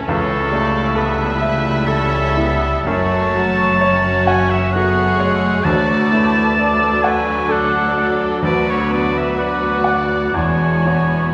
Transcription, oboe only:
X:1
M:3/4
L:1/16
Q:1/4=65
K:Amix
V:1 name="Oboe"
A4 B4 A4 | [K:F#m] a6 g e f4 | a6 g2 f3 z | d c d e f4 g4 |]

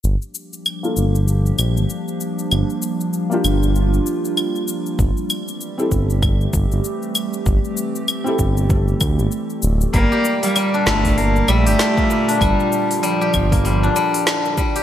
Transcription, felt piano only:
X:1
M:4/4
L:1/16
Q:"Swing 16ths" 1/4=97
K:Gdor
V:1 name="Felt piano"
z4 z [B,DFA]2 z8 z | z4 z [B,DFG]8- [B,DFG]3 | z4 z [CEGA]2 z8 z | z4 z [CEGA]8- [CEGA]3 |
z16 | z16 |]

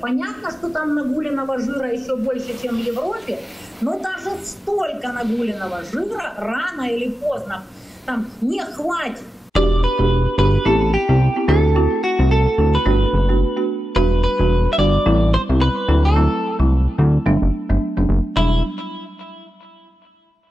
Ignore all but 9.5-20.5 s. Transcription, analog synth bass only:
X:1
M:4/4
L:1/16
Q:"Swing 16ths" 1/4=109
K:Em
V:1 name="Analog synth bass" clef=bass
E,,,3 E,,,3 G,,,2 A,,,3 C,,2 z D,,2- | D,,2 z C,,3 D,,2 G,,,2 F,,,3 z3 | E,,,3 E,,,3 G,,,2 A,,,3 C,,2 z D,,2- | D,,2 z C,,3 D,,2 G,,, F,,, z G,,, z F,,, F,,, z |
E,,,2 z12 z2 |]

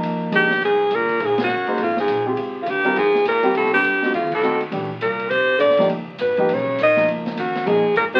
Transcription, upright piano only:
X:1
M:4/4
L:1/8
Q:"Swing" 1/4=204
K:Fm
V:1 name="Upright piano"
[F,B,EB]2 [F,B,EA] z4 z | z3 [B,EAc] z3 [CFGA]- | [CFGA]2 z [G,CFB] z3 [G,CFG]- | [G,CFG]2 z [=A,CE_G] z2 [A,CEG] z |
[=E,=A,=DG] z6 [F,B,_EG] | z3 [F,B,EG] z3 [F,B,EB]- | [F,B,EB]2 z2 [F,B,EA] z2 [G,CFG] |]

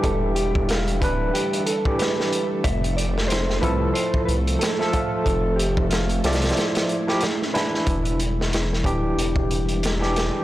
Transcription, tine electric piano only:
X:1
M:4/4
L:1/16
Q:"Swing 16ths" 1/4=92
K:Ephr
V:1 name="Tine electric piano"
[E,DG]6 [E,DB]4- [E,DB] [E,DG]4- [E,DG] | z6 [F,EA]6- [F,EA] [F,Ae]3- | [F,Ae]6 [F,de]4- [F,de] [F,EG] z2 [E,DE]2- | [E,DE]2 z4 [E,DG]6- [E,DG] [E,DG]3 |]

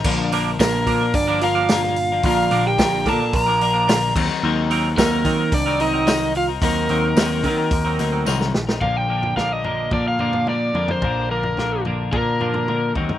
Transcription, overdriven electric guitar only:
X:1
M:4/4
L:1/16
Q:1/4=110
K:Bb
V:1 name="Overdriven electric guitar"
z4 B4 d2 f6 | f3 g3 a2 b6 z2 | z4 B4 d2 e4 f2 | B12 z4 |
f g3 f e3 d f3 d3 c- | c2 B4 z2 B6 z2 |]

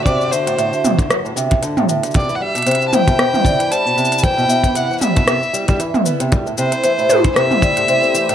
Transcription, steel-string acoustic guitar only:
X:1
M:4/4
L:1/16
Q:"Swing 16ths" 1/4=115
K:Clyd
V:1 name="Steel-string acoustic guitar" clef=bass
C,2 D, A,, A,, D, C, D, F, A,, C,2 D, A,, A,, D, | C, E, G, B,, C,2 E, B,, B,, E, C, E, G, B,, C,2 | E, B,, B,, E, C, E, G, B,, C, z G, G, E, z B, C, | G, A,, C, C E, A,, A,, E, C, E, G, A,, C, C E, A,, |]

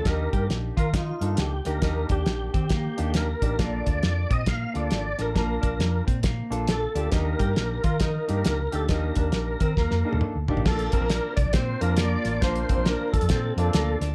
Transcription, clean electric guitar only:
X:1
M:4/4
L:1/8
Q:"Swing" 1/4=136
K:Bb
V:1 name="Clean electric guitar"
E G z F E2 z G | E D z C B,2 z D | B, D z C B,2 z D | B, D z C B,2 z D |
E G z F E2 z G | E D z C B,2 z D | B, C D2 C2 B,2 | B, C D2 C2 B, D |]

